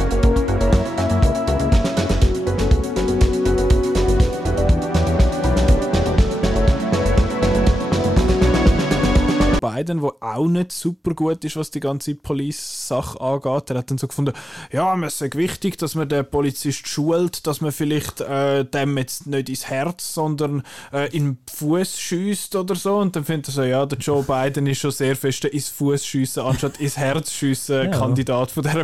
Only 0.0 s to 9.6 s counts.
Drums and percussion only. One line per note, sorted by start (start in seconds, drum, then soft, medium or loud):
0.11 closed hi-hat medium
0.23 kick loud
0.23 closed hi-hat loud
0.36 kick medium
0.36 closed hi-hat medium
0.48 closed hi-hat medium
0.61 closed hi-hat medium
0.73 kick loud
0.73 snare loud
0.73 closed hi-hat loud
0.85 closed hi-hat medium
0.98 snare soft
0.98 closed hi-hat medium
1.10 closed hi-hat medium
1.22 kick loud
1.22 closed hi-hat loud
1.35 closed hi-hat medium
1.47 closed hi-hat medium
1.60 closed hi-hat medium
1.72 kick loud
1.72 snare medium
1.72 closed hi-hat loud
1.84 snare medium
1.84 closed hi-hat medium
1.97 snare medium
1.97 closed hi-hat medium
2.09 snare medium
2.09 closed hi-hat medium
2.22 kick loud
2.22 snare soft
2.22 closed hi-hat loud
2.35 closed hi-hat medium
2.47 closed hi-hat medium
2.58 snare soft
2.58 closed hi-hat medium
2.71 kick loud
2.71 closed hi-hat loud
2.84 closed hi-hat medium
2.96 snare soft
2.96 closed hi-hat medium
3.08 closed hi-hat medium
3.21 kick loud
3.21 snare medium
3.21 closed hi-hat loud
3.33 closed hi-hat medium
3.45 closed hi-hat medium
3.58 closed hi-hat medium
3.70 kick loud
3.70 closed hi-hat loud
3.83 closed hi-hat medium
3.95 snare medium
3.95 closed hi-hat medium
4.08 closed hi-hat medium
4.20 kick loud
4.20 snare medium
4.20 closed hi-hat loud
4.33 closed hi-hat medium
4.45 closed hi-hat medium
4.57 closed hi-hat medium
4.69 kick loud
4.69 closed hi-hat medium
4.82 closed hi-hat medium
4.94 snare medium
4.94 closed hi-hat medium
5.07 closed hi-hat medium
5.19 kick loud
5.19 snare medium
5.19 closed hi-hat loud
5.32 closed hi-hat medium
5.44 closed hi-hat medium
5.56 snare medium
5.56 closed hi-hat medium
5.68 kick loud
5.68 closed hi-hat loud
5.82 closed hi-hat medium
5.93 snare medium
5.93 closed hi-hat medium
6.06 closed hi-hat medium
6.18 kick loud
6.18 snare medium
6.18 closed hi-hat loud
6.31 closed hi-hat medium
6.43 snare medium
6.43 closed hi-hat medium
6.56 closed hi-hat medium
6.68 kick loud
6.68 snare medium
6.68 closed hi-hat medium
6.80 closed hi-hat medium
6.92 snare medium
6.92 closed hi-hat medium
7.06 closed hi-hat medium
7.17 kick loud
7.17 snare medium
7.17 closed hi-hat medium
7.30 closed hi-hat medium
7.43 snare medium
7.43 closed hi-hat medium
7.55 closed hi-hat medium
7.67 kick loud
7.67 snare medium
7.67 closed hi-hat loud
7.80 closed hi-hat medium
7.92 snare loud
7.92 closed hi-hat medium
8.04 closed hi-hat medium
8.16 kick loud
8.16 snare medium
8.16 closed hi-hat loud
8.28 kick medium
8.28 snare medium
8.28 closed hi-hat medium
8.41 snare medium
8.41 closed hi-hat soft
8.54 snare medium
8.54 closed hi-hat medium
8.66 kick loud
8.66 snare loud
8.66 closed hi-hat medium
8.79 snare medium
8.79 closed hi-hat medium
8.91 snare loud
8.91 closed hi-hat medium
9.03 snare medium
9.03 closed hi-hat medium
9.15 kick loud
9.15 snare medium
9.15 closed hi-hat loud
9.28 snare medium
9.28 closed hi-hat medium
9.40 snare medium
9.40 closed hi-hat medium
9.53 snare medium
9.53 closed hi-hat soft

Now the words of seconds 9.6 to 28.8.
Biden, wo auch nicht super gut ist, was die ganze Police-Sache angeht. Er hat dann so gefunden, ja, es ist wichtig, dass man den Polizist schult, dass man vielleicht äh, dem jetzt nicht ins Herz, sondern äh, in den Fuß schießt oder so. Und dann findet er so, ja, der Joe Biden ist schon sehr fest der ins Fuß schiessen anstatt ins Herz schiessen Ja. Kandidat von dieser